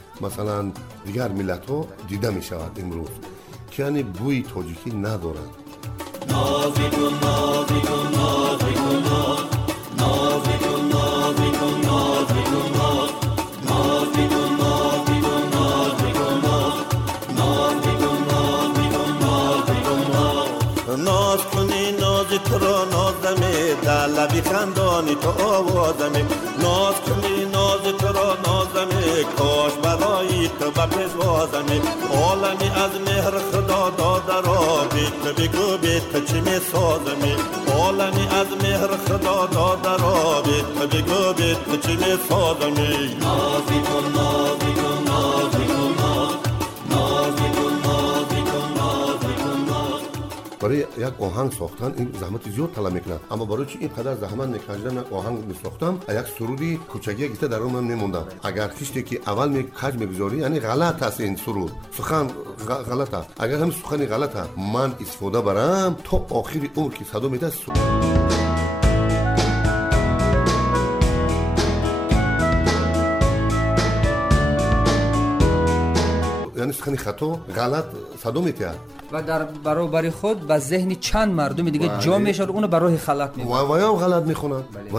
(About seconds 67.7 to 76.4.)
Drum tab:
HH |x-x-x-x-x-x-x-x-|x-x-x-x-x-x-x-x-|x-x-x-x-x-x-x-x-|x-x-x-x-x-x-x-x-|
SD |----o-------o---|----o-------o---|----o-------o---|----o-------o---|
BD |o--o----o-----o-|o--o----o-------|o--o----o-----o-|o--o----o-------|